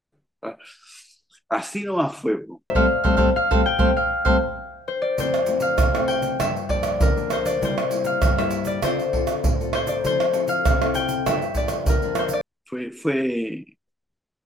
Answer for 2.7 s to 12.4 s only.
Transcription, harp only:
X:1
M:4/4
L:1/16
Q:1/4=99
K:F
V:1 name="Harp"
f4 f2 g2 f6 c d | c3 f3 g2 e2 d2 B2 c d | c3 f2 e2 d c6 c d | c3 f3 g2 e2 d2 B2 c d |]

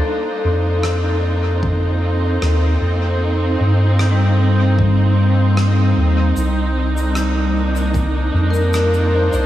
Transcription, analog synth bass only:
X:1
M:4/4
L:1/16
Q:1/4=76
K:Fmix
V:1 name="Analog synth bass" clef=bass
z2 F,,8- F,,2 E,,2 F,,2- | F,,2 G,,12 E,,2 | C,,8- C,,2 F,,4- F,, C,, |]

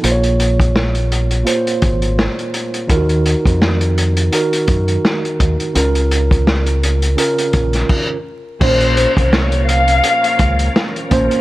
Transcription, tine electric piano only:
X:1
M:4/4
L:1/8
Q:"Swing 16ths" 1/4=84
K:Bbm
V:1 name="Tine electric piano"
[B,,B,Fcd]3 z [B,,B,Fc]3 z | [E,EFGB]3 z [E,EGB]3 z | [D,DFB]3 z [D,DFB]3 z | [B,,B,Dc]3 z4 [B,,B,Dc] |]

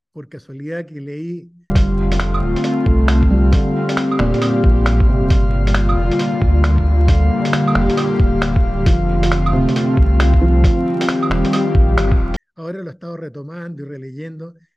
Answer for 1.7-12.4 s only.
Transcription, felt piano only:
X:1
M:4/4
L:1/8
Q:"Swing 16ths" 1/4=135
K:Gm
V:1 name="Felt piano" clef=bass
[G,C] z4 A,2 G, | D,3 B,,4 C,- | C, z6 z | D,6 z2 |
F,3 C,4 F,- | F, z6 z |]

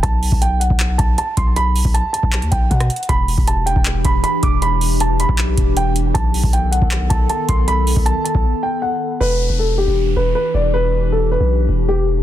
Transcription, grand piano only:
X:1
M:4/4
L:1/8
Q:1/4=157
K:Em
V:1 name="Grand piano"
a2 g f2 a a c' | b2 a a2 g f2 | b2 a g2 b b d' | b2 a b3 g z |
a2 g f2 a a c' | b2 a a2 g f2 | B2 A G2 B B d | B2 A B3 G z |]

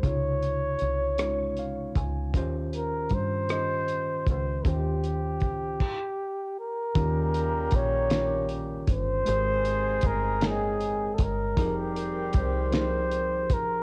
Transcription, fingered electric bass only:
X:1
M:6/8
L:1/8
Q:3/8=52
K:Ebmix
V:1 name="Fingered electric bass" clef=bass
D,,2 C,,3 D,, | E,,2 G,,3 D,, | E,,2 D,, z3 | E,,2 B,,,3 G,,, |
A,,,2 G,,,3 G,,, | F,,,2 C,,3 A,,, |]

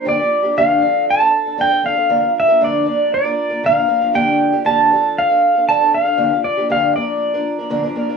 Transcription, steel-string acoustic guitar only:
X:1
M:4/4
L:1/16
Q:1/4=118
K:Gm
V:1 name="Steel-string acoustic guitar"
[G,,D,F,B,DG] [F,B,DG]2 [F,B,DG] [G,,D,F,B,DG]2 [F,CDA]3 [CDA]2 [CDA] [F,CDA] [CDA] [F,CDA] [CDA] | [G,,D,F,B,DB] [F,B,DB]2 [F,B,DB] [G,,D,F,B,DB]2 [F,B,DB]3 [F,B,DB]2 [F,B,DB] [B,,D,F,B,DB] [F,B,DB] [F,B,DB] [F,B,DB] | [G,,D,F,B,DG]3 [F,B,DG] [G,,D,F,B,DG]2 [F,CDA]3 [CDA]2 [CDA] [F,CDA] [CDA] [F,CDA] [CDA] | [G,,D,F,B,DG] [F,B,DG]2 [F,B,DG] [G,,D,F,B,DG]2 [F,B,DB]3 [F,B,DB]2 [F,B,DB] [B,,D,F,B,DB] [F,B,DB] [F,B,DB] [F,B,DB] |]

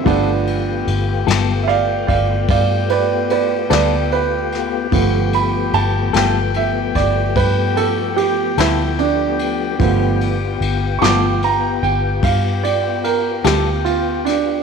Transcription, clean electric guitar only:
X:1
M:12/8
L:1/8
Q:3/8=49
K:Gmix
V:1 name="Clean electric guitar"
[G,B,FA] z2 [G,B,FA] z4 z [G,B,FA] z2 | z3 [G,B,FA] z4 z [G,B,FA] z2 | z3 [G,B,FA] z4 z [G,B,FA] z2 |]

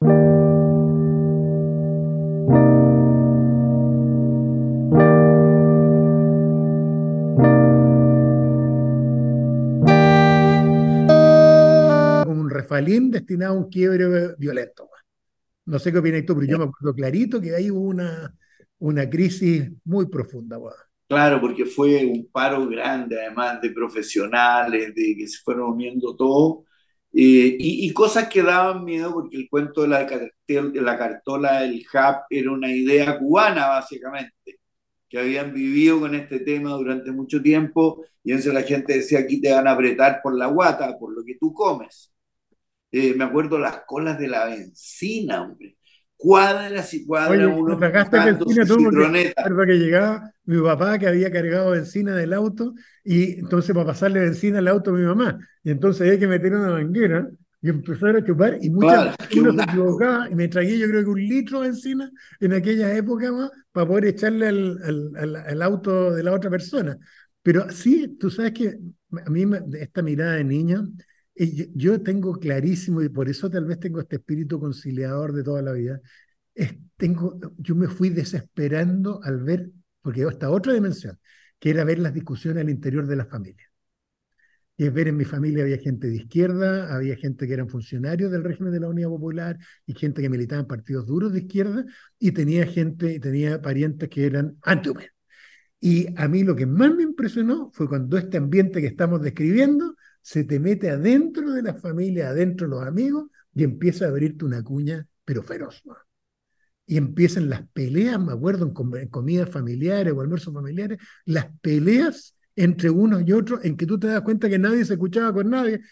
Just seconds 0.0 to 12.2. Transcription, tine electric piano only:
X:1
M:6/8
L:1/8
Q:3/8=49
K:Eb
V:1 name="Tine electric piano"
[E,B,Gd]6 | [C,B,Ed]6 | [E,B,Gd]6 | [C,B,Ed]6 |
[E,B,Gd]6 |]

